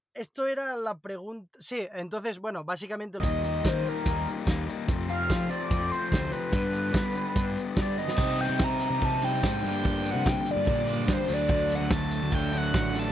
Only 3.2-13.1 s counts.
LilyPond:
<<
  \new Staff \with { instrumentName = "Analog synth lead" } { \time 4/4 \key ees \lydian \tempo 4 = 145 ees''4 c''8 bes'4 r4. | r8 f''4 d''4 c''8 c''8 b'8~ | b'2~ b'8 r8 d''8 ees''8~ | \key c \dorian ees''8 g''8 bes''8 bes''8 a''8 g''4 g''8~ |
g''8 fis''8 g''8 d''8 d''4 c''8 d''8~ | d''8 fis''8 a''8 a''8 g''8 fis''4 a''8 | }
  \new Staff \with { instrumentName = "Overdriven electric guitar" } { \time 4/4 \key ees \lydian r1 | r1 | r1 | \key c \dorian <g c' ees'>2~ <g c' ees'>8 <g c' ees'>8 <g c' ees'>8 <g bes d'>8~ |
<g bes d'>2 <g bes d'>8 <g bes d'>4 <fis a d'>8~ | <fis a d'>2 <fis a d'>8 <fis a d'>4 <fis a d'>8 | }
  \new Staff \with { instrumentName = "Distorted electric guitar" } { \time 4/4 \key ees \lydian <ees g bes ees'>8 <g bes ees'>8 <ees g bes ees'>8 <g bes ees'>4. <ees g bes ees'>8 <g bes ees'>8 | <f, c f a c'>8 <f a c'>8 <c f a c'>8 <f a c'>4. <f, c f a c'>8 <f a c'>8 | <g, d g b d'>8 <g b d'>8 <d g b d'>8 <g b d'>4. <g, d g b d'>8 <g b d'>8 | \key c \dorian <c g c' ees' g'>2.~ <c g c' ees' g'>8 <g, d g bes d'>8~ |
<g, d g bes d'>2.~ <g, d g bes d'>8 <d fis a d'>8~ | <d fis a d'>2.~ <d fis a d'>8 <d fis a d'>8 | }
  \new Staff \with { instrumentName = "Picked electric bass" } { \clef bass \time 4/4 \key ees \lydian ees,4 ees8 r8 ees,8 r8 ees,8 r8 | f,4 f8 r8 f,8 r8 d,8 r8 | g,4 g8 r8 g,8 r8 g8 r8 | \key c \dorian c8. c4 c16 c4 aes,8 g,8~ |
g,8. c8 r8 g,16 bes,4 g,16 r16 d,8~ | d,8. d,4 d,16 d,4 a,,4 | }
  \new DrumStaff \with { instrumentName = "Drums" } \drummode { \time 4/4 <hh bd>8 hh8 <hh bd sn>8 hh8 <hh bd>8 hh8 <hh bd sn>8 hh8 | <hh bd>8 hh8 <hh bd sn>8 hh8 <hh bd>8 hh8 <hh bd sn>8 hh8 | <hh bd>8 hh8 <hh bd sn>8 hh8 <hh bd>8 hh8 <hh bd sn>8 sn16 sn16 | <cymc bd>8 hh8 <bd sn>8 hh8 bd8 hh8 <bd sn>8 hh8 |
bd8 hh8 <bd sn>8 hh8 bd8 hh8 <bd sn>8 hh8 | bd8 hh8 <bd sn>8 hh8 bd8 hh8 <bd sn>8 hh8 | }
>>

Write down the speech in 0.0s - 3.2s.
esto era la pregunta. Sí, entonces, bueno, básicamente